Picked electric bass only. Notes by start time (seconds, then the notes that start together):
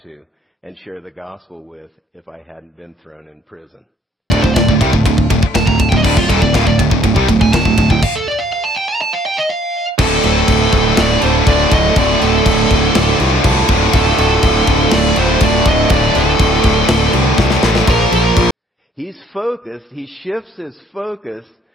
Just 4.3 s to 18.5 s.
4.32 D1
4.44 D1
4.56 D1
4.69 D1
4.81 C2
4.93 D1
5.05 D1
5.30 D1
5.42 muted picked electric bass stroke
5.55 D1
5.67 D1
5.92 D1
6.04 D1
6.17 D1
6.30 D#1
6.42 D1
6.54 D1
6.67 D1
6.79 D1
6.92 D1
7.04 D1
7.16 C2
7.28 D1
7.41 D1
7.54 D1
7.65 D1
7.78 D1
7.91 D1
9.99 D1
10.24 D1
10.48 D1
10.73 D1
10.98 D1
11.23 D1
11.47 D1
11.71 D1
11.97 D1
12.22 D1
12.46 D1
12.71 D1
12.96 D1
13.20 C2
13.44 C2
13.69 D1
13.93 D1
14.19 D1
14.43 D1
14.68 D1
14.93 D1
15.17 D1
15.41 D1
15.66 D1
15.90 D1
16.16 D1
16.40 D1
16.64 D1
16.89 D1
17.14 C2
17.38 C2
17.63 A1
17.88 A#1
18.12 A#1
18.37 A#1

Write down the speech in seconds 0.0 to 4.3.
to and share the gospel with if I hadn't been thrown in prison.